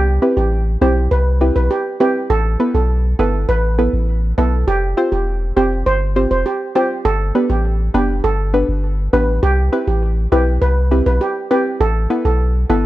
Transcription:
Already playing: C2
0.22 C4 E4 G4 B4
0.37 A1 G4
0.81 B1 C4 E4 G4 C5
1.11 C2 B4
1.41 C4 E4 G4 B4
1.56 B1 B4
1.71 G4
2.00 C4 E4 G4 B4
2.30 A1 A4
2.60 B3 E4 A4 B4
2.74 B1 A4
3.19 G1 B3 E4 A4 B4
3.49 A1 B4
3.78 B3 E4 A4 B4
3.93 A1
4.38 B1 B3 E4 A4 B4
4.67 F1 G4
4.97 C4 F4 G4 C5
5.12 E1 G4
5.56 F1 C4 F4 G4 C5
5.86 G1 C5
6.16 C4 F4 G4 C5
6.31 F1 C5
6.46 G4
6.75 C4 F4 G4 C5
7.05 G1 A4
7.35 B3 D4 G4 B4
7.50 A1 G4
7.94 F1 B3 D4 G4 B4
8.24 G1 A4
8.54 B3 D4 G4 B4
8.69 G1
9.13 A1 B3 D4 G4 B4
9.43 C2 G4
9.72 C4 E4 G4 B4
9.87 A1 G4
10.32 B1 C4 E4 G4 B4
10.62 C2 B4
10.91 C4 E4 G4 B4
11.06 B1 B4
11.21 G4
11.51 C4 E4 G4 B4
11.80 A1 A4
12.10 B3 E4 A4 B4
12.25 B1 A4
12.70 G1 B3 E4 A4 B4

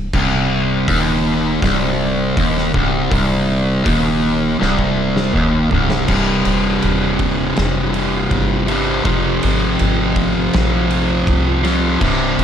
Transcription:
Already playing: C1
0.14 C1 C2, kick, crash
0.88 D#1 D#2, kick, open hi-hat
1.62 C1 C2, kick, snare, open hi-hat
2.37 D#1 D#2, kick, open hi-hat
2.58 snare
2.74 C1 C2, kick
3.11 C1 C2, kick, open hi-hat
3.85 D#1 D#2, kick, open hi-hat
4.59 C1 C2, snare
4.79 kick
5.17 snare
5.33 D#1 D#2, mid tom
5.71 C1 C2, floor tom
5.91 snare
6.07 C1 C2 G2 C3, kick, crash
6.45 D#1, ride
6.82 D#1, ride
7.19 kick, ride
7.56 F1, snare, ride
7.94 ride
8.31 G1, kick, ride
8.67 C2 G2 C3, ride
9.05 F1 F2 C3 F3, kick, ride
9.43 G#1, ride
9.79 G#1, ride
10.16 kick, ride
10.53 A#1, snare, ride
10.91 ride
11.27 C2, kick, ride
11.64 F2 C3 F3, snare, ride
12.00 C1 C2 G2 C3, kick, crash
12.38 D#1, ride

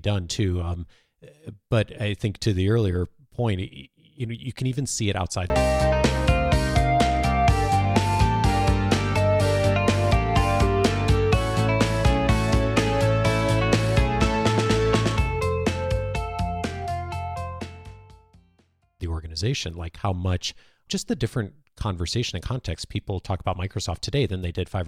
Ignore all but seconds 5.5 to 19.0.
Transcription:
Already playing: C4 D#4 G4 A4 A#4 D#5
5.56 C2 C4 D#4 G4 A#4, hi-hat pedal, open hi-hat
5.80 C2 C4 D#4 G4 A4, hi-hat pedal, open hi-hat
5.92 D#4
6.04 C2 C4 D#4 G4 A#4 C5, snare, hi-hat pedal, open hi-hat
6.27 D2 C4 D#4 F4 G4 C5, kick, hi-hat pedal, open hi-hat
6.51 C2 C4 D#4 G4 A#4 D#5, kick, hi-hat pedal, open hi-hat
6.75 C3 C4 D#4 G4 A#4 F5, kick, hi-hat pedal, open hi-hat
7.00 C2 C4 D#4 G4 A#4, snare, hi-hat pedal, open hi-hat
7.23 C2 C4 D#4 G4 A4, hi-hat pedal, open hi-hat
7.47 G1 G2 D3 G3 A#3 D4 G4 A4 G5, kick, hi-hat pedal, open hi-hat
7.72 G1 G3 A#3 D4 G4 A4 C5, hi-hat pedal, open hi-hat
7.85 F4
7.95 G1 G3 A#3 D4 G4 A4 A5, snare, hi-hat pedal, open hi-hat
8.19 A1 G3 A#3 D4 G4 A4, kick, snare, hi-hat pedal, open hi-hat
8.43 G1 G2 D3 G3 A#3 D4 F4 G4 A4 A#4 G5, kick, hi-hat pedal, open hi-hat
8.67 G2 G3 A#3 D4 G4 A4, kick, hi-hat pedal, open hi-hat
8.91 G1 G3 A#3 D4 G4 A4, snare, hi-hat pedal, open hi-hat
9.15 G1 G3 A#3 D4 G4 A4 D#5, hi-hat pedal, open hi-hat
9.39 G1 G2 D3 G3 A#3 D4 G4 A4 A#4 D5, hi-hat pedal, open hi-hat
9.63 G1 G3 A#3 D4 G4 A4, hi-hat pedal, open hi-hat
9.76 F4
9.87 G1 G3 A#3 D4 G4 A4, snare, hi-hat pedal, open hi-hat
10.11 A1 G3 A#3 D4 G4 A4 F5, kick, hi-hat pedal, open hi-hat
10.35 G1 G2 D3 G3 A#3 D4 F4 G4 A4 G5, kick, hi-hat pedal, open hi-hat
10.59 G2 G3 A#3 D4 G4 A4, kick, hi-hat pedal, open hi-hat
10.83 G1 G3 A#3 D4 G4 A4, snare, hi-hat pedal, open hi-hat
11.08 G1 G3 A#3 D4 G4 A4, kick, hi-hat pedal, open hi-hat
11.32 A1 A2 E3 A3 C#4 E4 F#4 A4 C#5, kick, hi-hat pedal, open hi-hat
11.56 A1 A3 C#4 E4 A4, hi-hat pedal, open hi-hat
11.69 E4
11.80 A1 A3 C#4 E4 A4 C#5, snare, hi-hat pedal, open hi-hat
12.04 B1 A3 C#4 E4 G#4 A4 C#5, kick, snare, hi-hat pedal, open hi-hat
12.28 A1 A2 E3 A3 C#4 E4 F#4 A4, kick, hi-hat pedal, open hi-hat
12.52 A2 A3 C#4 E4 A4, kick, hi-hat pedal, open hi-hat
12.76 A1 A3 C#4 E4 G#4 A4, snare, hi-hat pedal, open hi-hat
13.00 A1 A3 C#4 E4 A4, hi-hat pedal, open hi-hat
13.04 A3
13.24 A1 A2 E3 A3 C#4 E4 A4, hi-hat pedal, open hi-hat
13.49 A1 A3 C#4 E4 A4, hi-hat pedal, open hi-hat
13.61 F#4
13.72 A1 A3 C#4 E4 A4, snare, hi-hat pedal, open hi-hat
13.96 B1 A3 C#4 E4 G#4 A4, kick, hi-hat pedal, open hi-hat
14.20 A1 A2 E3 A3 C#4 E4 A4, kick, snare
14.44 A2 A3 C#4 E4 A4, snare
14.58 snare
14.69 A1 A3 C#4 E4 A4, snare
14.93 A1 A3 C#4 E4 A4 C#5, snare
15.06 snare
15.18 F1 A4, kick, closed hi-hat
15.41 F1 C5, closed hi-hat
15.66 F1 A4 C5, snare, closed hi-hat
15.91 G1, kick, closed hi-hat
16.15 F1 A4 F5, kick, closed hi-hat
16.39 F2, kick, closed hi-hat
16.64 F1 G4, snare, closed hi-hat
16.88 F1 F4, closed hi-hat
17.12 F1 A4, closed hi-hat
17.36 F1 C5, closed hi-hat
17.61 F1 A4, snare, closed hi-hat
17.85 G1, kick, snare, closed hi-hat
18.10 F1, kick, closed hi-hat
18.33 F2 G4, kick, closed hi-hat
18.58 F1, snare, closed hi-hat
18.82 F1 F4, kick, closed hi-hat

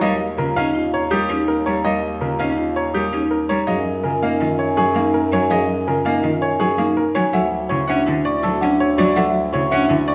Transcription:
0.01 D#2 G3 A#4 D#5 F5
0.37 C#3 F4 A#4 A#5
0.56 C#4 D#4 D#5 F5
0.75 F4
0.93 C#5 A#5
1.11 G3 G4 A#4 D#6
1.29 C#4 D#4
1.48 A#4
1.66 G3 G4 C#5 A#5
1.84 G3 A#4 D#5 F5
2.20 C#3 F4 A#4 A#5
2.39 C#4 D#4 D#5 F5
2.58 F4
2.76 C#5 A#5
2.94 G3 G4 A#4 D#6
3.13 C#4 D#4
3.31 A#4
3.49 G3 G4 C#5 A#5
3.67 F#2 F#3 G#4 D#5 F5
4.04 C#3 F4 A#4 G#5
4.22 A#3 D#4 D#5 F5
4.40 D#3 F4
4.59 C#5 G#5
4.77 F#3 G#4 C#6
4.95 A#3 D#4 F5
5.14 A#4
5.32 F#3 F#4 C#5 G#5
5.50 F#3 G#4 D#5 F5
5.87 C#3 F4 A#4 G#5
6.05 A#3 D#4 D#5 F5
6.23 D#3 F4
6.41 C#5 G#5
6.60 F#3 G#4 C#6
6.78 A#3 D#4 F5
6.97 A#4
7.15 F#3 F#4 C#5 G#5
7.33 D2 F#3 A4 E5 F#5
7.69 C#3 E4 C#5 C#6
7.87 C#4 D4 E5 F#5
8.06 D3 E4
8.25 D5 C#6
8.43 F#3 A4 E6
8.61 C#4 D4 F#5
8.80 C#5
8.98 F#3 F#4 D5 C#6
9.16 F#3 A4 E5 F#5
9.53 C#3 E4 C#5 C#6
9.71 C#4 D4 E5 F#5
9.89 D3 E4
10.08 D5 C#6

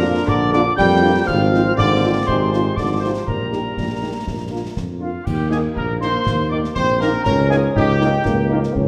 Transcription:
Already playing: F2 A#2 D4 A#4 A#5
0.03 A#3 D4 F4
0.27 A#1 D3 D5 D6, concert bass drum
0.52 D3 A#3 D4 F4 D5 D6, snare
0.76 F2 G3 A#3 G5 G6, concert bass drum, snare
1.03 A#3 D4 F4
1.25 G#1 F3 C4 F5 F6, concert bass drum, crash
1.53 C4 D#4 F4, snare
1.77 G#1 D3 D5 D6, concert bass drum, snare
2.02 C4 D#4 F4
2.26 G#1 C3 G#3 C5 C6, concert bass drum
2.51 C4 D#4 F4, snare
2.77 G#1 D3 F3 D5 D6, concert bass drum, snare
3.00 C3 C4 D#4 F4 C5 C6
3.26 A#1 A#2 G3 A#4 A#5, concert bass drum
3.52 A#3 D#4 G4, snare
3.77 A#1, concert bass drum, snare
4.02 A#3 D#4 G4
4.27 A#1, concert bass drum, snare
4.51 A#3 D4 F4
4.77 F2, concert bass drum, snare
5.00 A#3 D4 F4 F5
5.24 D#2 A#3 G4 G5, concert bass drum, crash
5.49 D#3 A#3 D#4 G#4 G#5, snare
5.75 A#1 A#4 A#5, concert bass drum
6.00 D#3 A#3 D#4 C5 C6, snare
6.27 D#2, concert bass drum, snare
6.49 D#3 A#3 D#4 D5 D6
6.64 snare
6.75 A#1 C4 C5 C6, concert bass drum
7.00 D#3 A#3 D#4 A#4 A#5, snare
7.24 C#2 C#4 A#4 A#5, concert bass drum, crash
7.50 D#3 A#3 D#4 G#4 G#5, snare
7.75 C#2 D#4 G4 G5, concert bass drum
8.00 D#3 A#3 D#4, snare
8.25 C#2 A#3, concert bass drum, snare
8.50 D#3 A#3 D#4
8.63 snare
8.74 C#2 C#4, concert bass drum

